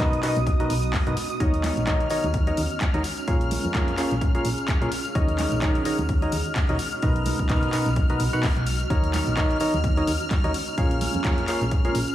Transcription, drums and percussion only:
0.00 kick, clap, closed hi-hat
0.13 closed hi-hat
0.23 clap, open hi-hat, tambourine
0.36 closed hi-hat, tambourine, high conga
0.47 kick, closed hi-hat, tambourine
0.60 closed hi-hat
0.70 open hi-hat, tambourine
0.83 closed hi-hat, tambourine
0.93 kick, clap, open hi-hat, tambourine, high conga
1.07 closed hi-hat
1.17 open hi-hat, tambourine
1.30 closed hi-hat, tambourine
1.40 kick, closed hi-hat, tambourine
1.54 closed hi-hat
1.64 clap, open hi-hat, tambourine, high conga
1.77 closed hi-hat, tambourine
1.87 kick, clap, closed hi-hat, tambourine
2.00 closed hi-hat
2.10 open hi-hat, tambourine
2.24 closed hi-hat, tambourine, high conga
2.34 kick, closed hi-hat, tambourine
2.47 closed hi-hat
2.57 open hi-hat, tambourine
2.70 closed hi-hat, tambourine
2.81 kick, clap, closed hi-hat, tambourine, high conga
2.94 closed hi-hat
3.04 open hi-hat, tambourine
3.18 closed hi-hat, tambourine
3.28 kick, closed hi-hat, tambourine
3.41 closed hi-hat
3.51 open hi-hat, tambourine, high conga
3.65 closed hi-hat, tambourine
3.75 kick, clap, closed hi-hat, tambourine
3.88 closed hi-hat
3.98 clap, open hi-hat, tambourine
4.11 closed hi-hat, tambourine, high conga
4.21 kick, closed hi-hat, tambourine
4.35 closed hi-hat
4.45 open hi-hat, tambourine
4.58 closed hi-hat, tambourine
4.68 kick, clap, closed hi-hat, tambourine, high conga
4.82 closed hi-hat
4.92 open hi-hat, tambourine
5.05 closed hi-hat, tambourine
5.15 kick, closed hi-hat
5.28 closed hi-hat
5.39 clap, open hi-hat, tambourine, high conga
5.52 closed hi-hat, tambourine
5.62 kick, clap, closed hi-hat, tambourine
5.75 closed hi-hat
5.85 open hi-hat, tambourine
5.99 closed hi-hat, tambourine, high conga
6.09 kick, closed hi-hat, tambourine
6.22 closed hi-hat
6.32 open hi-hat, tambourine
6.46 closed hi-hat, tambourine
6.56 kick, clap, closed hi-hat, tambourine, high conga
6.69 closed hi-hat
6.79 open hi-hat, tambourine
6.92 closed hi-hat, tambourine
7.02 kick, closed hi-hat, tambourine
7.16 closed hi-hat
7.25 open hi-hat, tambourine, high conga
7.39 kick, closed hi-hat, tambourine
7.49 kick, clap, closed hi-hat, tambourine
7.63 closed hi-hat
7.73 clap, open hi-hat, tambourine
7.86 closed hi-hat, tambourine, high conga
7.96 kick, closed hi-hat, tambourine
8.10 closed hi-hat
8.20 open hi-hat, tambourine
8.33 tambourine
8.43 kick, clap, open hi-hat, tambourine, high conga
8.57 closed hi-hat
8.66 open hi-hat, tambourine
8.80 closed hi-hat, tambourine
8.90 kick, closed hi-hat, tambourine
9.04 closed hi-hat
9.13 clap, open hi-hat, tambourine, high conga
9.27 closed hi-hat, tambourine
9.37 kick, clap, closed hi-hat, tambourine
9.51 closed hi-hat
9.60 open hi-hat, tambourine
9.74 closed hi-hat, tambourine, high conga
9.83 kick, closed hi-hat, tambourine
9.97 closed hi-hat
10.07 open hi-hat, tambourine
10.21 closed hi-hat, tambourine
10.30 kick, clap, closed hi-hat, tambourine, high conga
10.44 closed hi-hat
10.54 open hi-hat, tambourine
10.68 tambourine
10.78 kick, closed hi-hat, tambourine
10.91 closed hi-hat
11.01 open hi-hat, tambourine, high conga
11.14 closed hi-hat, tambourine
11.24 kick, clap, closed hi-hat, tambourine
11.38 closed hi-hat
11.48 clap, open hi-hat, tambourine
11.61 closed hi-hat, tambourine, high conga
11.71 kick, closed hi-hat, tambourine
11.85 closed hi-hat
11.95 open hi-hat, tambourine
12.08 closed hi-hat, tambourine

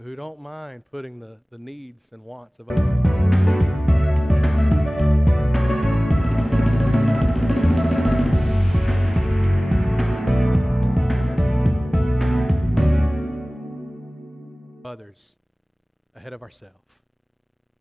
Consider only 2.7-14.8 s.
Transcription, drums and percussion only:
2.77 kick, closed hi-hat
3.05 kick, closed hi-hat
3.32 snare, clap, closed hi-hat, tambourine
3.60 kick, closed hi-hat
3.88 kick, closed hi-hat
4.16 closed hi-hat
4.30 kick
4.44 snare, clap, closed hi-hat, tambourine
4.71 kick, closed hi-hat
4.99 closed hi-hat
5.27 kick, closed hi-hat
5.55 snare, clap, closed hi-hat, tambourine
5.83 closed hi-hat
6.11 kick, snare, closed hi-hat
6.17 snare
6.24 snare
6.31 snare
6.38 snare, closed hi-hat
6.45 snare
6.52 snare
6.59 snare
6.66 snare, closed hi-hat, tambourine
6.73 snare
6.80 snare
6.87 snare
6.94 snare, closed hi-hat
7.01 snare
7.08 snare
7.15 snare
7.22 kick, snare, closed hi-hat
7.29 snare
7.36 snare
7.43 snare
7.49 snare, closed hi-hat
7.57 snare
7.63 snare
7.70 snare
7.77 snare, closed hi-hat, tambourine
7.84 snare
7.91 snare
7.98 snare
8.05 snare, open hi-hat
8.12 snare
8.19 snare
8.26 snare
8.33 kick, closed hi-hat
8.61 closed hi-hat
8.75 kick
8.88 snare, clap, closed hi-hat
9.16 kick, closed hi-hat
9.44 closed hi-hat
9.71 kick, closed hi-hat
9.99 snare, clap, closed hi-hat
10.27 closed hi-hat
10.55 kick, closed hi-hat
10.83 closed hi-hat
10.97 kick
11.10 snare, clap, closed hi-hat
11.38 kick, closed hi-hat
11.66 kick, closed hi-hat
11.93 kick, closed hi-hat
12.21 snare, clap, closed hi-hat
12.49 kick, closed hi-hat
12.77 snare, floor tom

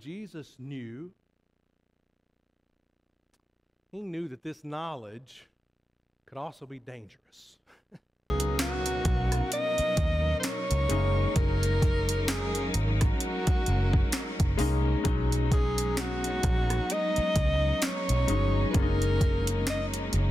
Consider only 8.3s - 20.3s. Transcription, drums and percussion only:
8.40 closed hi-hat
8.59 snare, closed hi-hat
8.86 closed hi-hat
9.05 kick, closed hi-hat
9.32 cross-stick, closed hi-hat
9.52 closed hi-hat
9.78 closed hi-hat
9.97 kick, closed hi-hat
10.43 snare, closed hi-hat
10.71 closed hi-hat
10.90 closed hi-hat
11.36 kick, closed hi-hat
11.63 closed hi-hat
11.82 kick, closed hi-hat
12.09 closed hi-hat
12.28 snare, closed hi-hat
12.55 closed hi-hat
12.74 closed hi-hat
13.01 kick, cross-stick, closed hi-hat
13.20 closed hi-hat
13.47 kick, closed hi-hat
13.66 closed hi-hat
13.93 kick
14.12 snare, closed hi-hat
14.40 kick, closed hi-hat
14.59 open hi-hat
15.05 kick, closed hi-hat
15.32 closed hi-hat
15.51 kick, closed hi-hat
15.78 closed hi-hat
15.97 snare, closed hi-hat
16.24 closed hi-hat
16.43 kick, closed hi-hat
16.70 cross-stick, closed hi-hat
16.90 closed hi-hat
17.16 closed hi-hat
17.36 kick, closed hi-hat
17.82 snare, closed hi-hat
18.09 closed hi-hat
18.28 closed hi-hat
18.74 kick, closed hi-hat
19.02 closed hi-hat
19.21 kick, closed hi-hat
19.47 closed hi-hat
19.67 snare, closed hi-hat
19.94 closed hi-hat
20.13 closed hi-hat

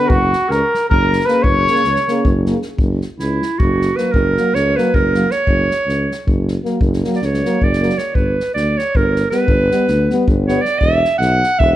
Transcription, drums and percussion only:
0.10 kick
0.33 snare
0.51 snare
0.74 snare
0.91 kick
1.13 snare
1.20 snare
1.28 snare
1.44 kick
1.67 snare
1.75 snare
1.84 snare
1.96 snare
2.08 snare
2.25 kick
2.46 snare
2.62 snare
2.79 kick
3.01 snare
3.19 snare
3.42 snare
3.60 kick
3.81 snare
3.98 snare
4.14 kick
4.37 snare
4.55 snare
4.78 snare
4.94 kick
5.14 snare
5.31 snare
5.47 kick
5.71 snare
5.89 snare
6.11 snare
6.28 kick
6.48 snare
6.65 snare
6.81 kick
6.93 snare
7.04 snare
7.13 snare
7.22 snare
7.34 snare
7.45 snare
7.62 kick
7.73 snare
7.83 snare
7.89 snare
7.98 snare
8.15 kick
8.40 snare
8.56 snare
8.79 snare
8.95 kick
9.16 snare
9.31 snare
9.48 kick
9.71 snare
9.88 snare
10.10 snare
10.28 kick
10.48 snare
10.65 snare
10.81 kick
11.05 snare
11.21 snare
11.43 snare
11.60 kick

